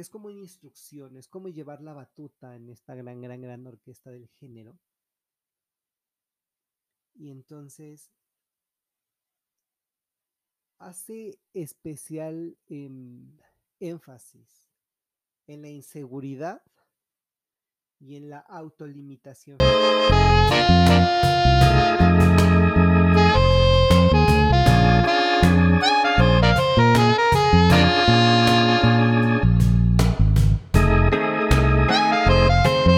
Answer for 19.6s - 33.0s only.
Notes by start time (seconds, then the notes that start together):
Already playing: A3 D#4 G#4 C5
19.71 cajon slap
20.09 F1 G#4, cajon slap
20.47 A#3 D4 F4, cajon bass
20.69 F2
20.86 A#3 D4 F4, cajon slap
21.23 cajon bass
21.45 C2
21.61 A3 D#4 G#4, cajon bass
21.99 F2 A3 D#4 G#4, cajon slap
22.20 cajon bass
22.38 cajon slap
22.76 F2
23.13 G#4, cajon slap
23.35 F1 C5
23.52 cajon slap
23.73 cajon slap
23.90 F2, cajon slap
24.11 D#2 G#4
24.28 D2, cajon bass
24.49 C2 F4
24.66 A#1 C#4 D4 G#4, cajon bass
25.04 C#4 D4 F4 G#4, cajon slap
25.42 F2, cajon slap
25.80 G#5, cajon slap
26.04 F5
26.18 A#1 C5, cajon slap
26.42 A#4 D5 F5
26.56 C5, cajon bass
26.77 A#2 A#4
26.95 G#4, cajon slap
27.18 A#4
27.32 G#4, cajon bass
27.53 F2
27.70 A#3 C#4 D4 F4 G#4, cajon bass
28.08 A#2 C#4 D4 G#4, cajon slap
28.47 cajon slap
28.83 A#2, cajon slap
29.22 cajon slap
29.43 A#1
29.60 cajon bass
29.99 cajon slap
30.19 G#1
30.36 cajon bass
30.74 F1 A3 D#4 G#4, cajon bass
31.12 D#3 A3 C4 D#4 G#4, cajon slap
31.51 C2, cajon slap
31.88 D#3 A3 C4 G#4 G#5, cajon slap
32.12 F5
32.26 F1 C5, cajon slap
32.49 F5
32.65 D#3 A3 C4 G#4 C5, cajon bass
32.86 F2 C5